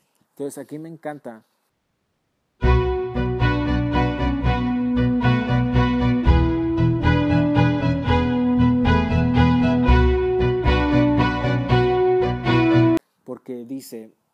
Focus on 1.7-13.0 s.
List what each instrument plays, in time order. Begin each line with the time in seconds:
2.62 double bass section B1, cello section B2, french horn section F#4, violin section F#4 B4, viola section B4, taiko
3.15 double bass section B1, cello section B2, violin section B4 D5, viola section B4
3.41 double bass section B1, cello section B2, french horn section D4, violin section F#4 B4, viola section B4, taiko
3.67 double bass section B1, cello section B2, viola section B4, violin section D5 F#5
3.93 double bass section B1, cello section B2, violin section F#4 B4, viola section B4
4.18 double bass section B1, cello section B2, french horn section C#4, viola section B4, violin section D5 F#5
4.42 double bass section B1, cello section B2, french horn section B3, violin section F#4 B4, viola section B4
4.96 double bass section B1, cello section B2, violin section B4 D5, viola section B4
5.20 double bass section B1, cello section B2, french horn section A3, violin section F#4 B4, viola section B4
5.45 double bass section B1, cello section B2, french horn section B3, viola section B4, violin section D5 F#5
5.74 double bass section B1, cello section B2, violin section F#4 B4, viola section B4
6.00 double bass section B1, cello section B2, viola section B4, violin section D5 F#5
6.23 cello section E2, french horn section E4, violin section G#4 B4, viola section B4, taiko
6.27 double bass section E1
6.77 double bass section E1, cello section E2, viola section B4, violin section B4 E5
7.00 double bass section E1, french horn section D4, violin section G#4 B4
7.04 cello section E2, viola section B4
7.28 double bass section E1, cello section E2, viola section B4, violin section E5 G#5
7.55 double bass section E1, cello section E2, violin section G#4 B4, viola section B4
7.79 double bass section E1, cello section E2, french horn section C#4, viola section B4, violin section E5 G#5
8.05 double bass section E1, cello section E2, french horn section B3, violin section G#4 B4, viola section B4
8.58 double bass section E1, cello section E2, viola section B4, violin section B4 E5
8.84 double bass section E1, cello section E2, french horn section A3, violin section G#4 B4, viola section B4
9.10 double bass section E1, cello section E2, french horn section B3, viola section B4, violin section E5 G#5
9.35 double bass section E1, cello section E2, violin section G#4 B4, viola section B4
9.62 double bass section E1, cello section E2, viola section B4, violin section E5 G#5
9.87 double bass section B1, cello section B2, french horn section F#4, violin section F#4 B4, viola section B4, taiko
10.39 double bass section B1, cello section B2, violin section B4 D5, viola section B4
10.64 double bass section B1, cello section B2, french horn section D4, violin section F#4 B4, viola section B4, taiko
10.91 double bass section B1, cello section B2, viola section B4, violin section D5 F#5
11.17 double bass section B1, cello section B2, violin section F#4 B4, viola section B4
11.42 double bass section B1, cello section B2, french horn section C#4, viola section B4, violin section D5 F#5
11.69 double bass section B1, cello section B2, violin section F#4 B4, french horn section F#4, viola section B4
12.21 double bass section B1, cello section B2, violin section B4 D5, viola section B4
12.46 double bass section B1, cello section B2, french horn section E4, violin section F#4 B4, viola section B4
12.71 double bass section B1, cello section B2, viola section B4, violin section D5 F#5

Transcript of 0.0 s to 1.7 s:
Entonces aquí me encanta